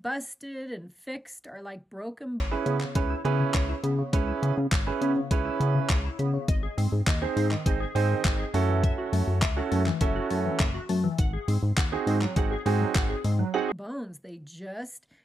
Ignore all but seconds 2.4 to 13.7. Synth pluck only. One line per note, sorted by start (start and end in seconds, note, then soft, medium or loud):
2.51 2.61 E4 medium
2.66 2.76 B3 medium
2.81 2.90 C#3 medium
2.95 3.05 C#5 medium
3.10 3.20 E4 medium
3.25 3.34 B3 medium
3.40 3.49 C#3 medium
3.54 3.64 C#5 loud
3.69 3.79 E4 medium
3.84 3.93 B3 medium
3.99 4.08 C#3 medium
4.13 4.23 C#5 medium
4.28 4.37 E4 medium
4.42 4.52 B3 medium
4.72 4.81 C#5 medium
4.87 4.96 E4 medium
5.01 5.11 B3 medium
5.16 5.26 C#3 medium
5.31 5.40 C#5 medium
5.45 5.55 E4 medium
5.60 5.70 B3 medium
5.75 5.84 C#3 medium
5.90 5.99 C#5 medium
6.04 6.14 E4 medium
6.19 6.29 B3 medium
6.34 6.43 C#3 medium
6.48 6.58 D#5 medium
6.63 6.73 G#4 medium
6.78 6.87 C4 medium
7.07 7.17 D#5 medium
7.22 7.31 G#4 medium
7.36 7.46 C4 medium
7.51 7.61 D#3 medium
7.66 7.75 D#5 medium
7.80 7.90 G#4 medium
7.95 8.05 C4 medium
8.10 8.19 D#3 medium
8.24 8.34 D#5 medium
8.39 8.49 G#4 medium
8.54 8.64 A3 medium
8.69 8.78 E3 medium
8.83 8.93 E5 loud
8.98 9.08 F#4 medium
9.13 9.22 A3 medium
9.42 9.52 E5 medium
9.57 9.66 F#4 medium
9.71 9.81 A3 medium
9.86 9.96 E3 medium
10.01 10.11 E5 medium
10.16 10.25 F#4 medium
10.30 10.40 A3 medium
10.45 10.55 E3 medium
10.60 10.69 E5 medium
10.74 10.84 F#4 medium
10.89 10.99 A3 medium
11.04 11.13 E3 medium
11.19 11.28 F#5 loud
11.33 11.43 G#4 medium
11.48 11.58 C4 medium
11.78 11.87 F#5 medium
11.92 12.02 G#4 medium
12.07 12.17 C4 medium
12.22 12.31 F#3 medium
12.36 12.46 F#5 medium
12.51 12.61 G#4 loud
12.66 12.75 C4 medium
12.80 12.90 F#3 medium
12.95 13.05 F#5 medium
13.10 13.19 G#4 medium
13.24 13.34 C4 medium
13.39 13.49 F#3 medium
13.54 13.63 F#5 loud
13.69 13.72 G#4 medium